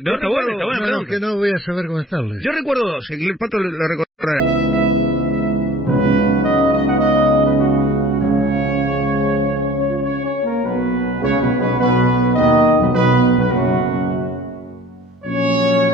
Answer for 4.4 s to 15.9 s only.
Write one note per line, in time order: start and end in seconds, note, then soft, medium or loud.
4.40 5.82 C#2 medium
4.40 5.83 G#2 medium
4.40 5.83 E3 medium
4.40 5.69 B3 medium
4.40 5.69 E4 medium
4.46 4.71 E5 loud
4.73 5.26 E5 loud
5.30 5.56 E5 medium
5.85 10.30 C#2 medium
5.85 10.33 C#3 medium
5.85 6.69 C#3 medium
5.85 8.05 F#3 medium
5.85 8.18 B3 medium
5.85 8.18 D#4 medium
5.85 6.40 B4 loud
6.43 6.70 D#5 medium
6.72 6.86 D#5 medium
6.88 7.01 F#5 medium
7.00 7.41 D#5 medium
7.45 7.52 B4 medium
7.59 8.17 F#4 medium
8.20 9.09 C#3 medium
8.20 10.29 F3 medium
8.20 8.74 G#3 medium
8.20 8.74 C#4 medium
8.20 9.98 C#5 loud
8.84 9.40 G#3 medium
9.45 9.72 C#4 medium
9.74 9.88 C#4 medium
9.89 9.95 F4 medium
10.02 10.21 C#4 medium
10.02 10.22 C#5 medium
10.22 10.42 C#4 medium
10.22 10.43 C#5 medium
10.43 10.62 A#3 medium
10.43 10.63 A#4 medium
10.63 11.18 B1 medium
10.63 11.17 B2 medium
10.63 11.18 B3 medium
10.63 11.22 B4 loud
11.20 11.31 C#2 medium
11.20 11.39 C#3 medium
11.20 11.30 C#4 medium
11.20 11.40 C#5 medium
11.40 11.50 B1 medium
11.40 11.49 B2 medium
11.40 11.59 B3 medium
11.40 11.60 B4 medium
11.59 11.78 B1 medium
11.59 11.77 B2 medium
11.59 11.69 B3 medium
11.59 11.78 B4 medium
11.78 12.33 B1 medium
11.78 12.32 B2 medium
11.78 12.33 B3 medium
11.78 12.33 B4 loud
12.35 12.77 D#2 medium
12.35 12.77 D#3 medium
12.35 12.80 D#4 medium
12.35 12.76 D#5 loud
12.79 12.93 B1 medium
12.79 12.92 B2 medium
12.79 12.86 B3 medium
12.79 12.88 B4 medium
12.94 13.35 B1 medium
12.94 13.34 B2 medium
12.94 13.35 B3 medium
12.94 13.28 B4 loud
13.37 13.51 B1 medium
13.37 13.44 B2 medium
13.37 13.44 B3 medium
13.37 13.52 B4 medium
13.52 14.35 F#1 medium
13.52 14.35 F#2 medium
13.52 14.35 F#3 medium
13.52 14.39 F#4 medium
15.24 15.94 A#1 medium
15.24 15.94 F#3 medium
15.24 15.94 C#4 medium
15.24 15.94 C#4 loud
15.24 15.94 C#5 loud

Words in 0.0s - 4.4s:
No, Yo está bueno, recuerdo- está bueno, No, perdón. no, que no voy a saber contestarle. Yo recuerdo dos, el Pato lo, lo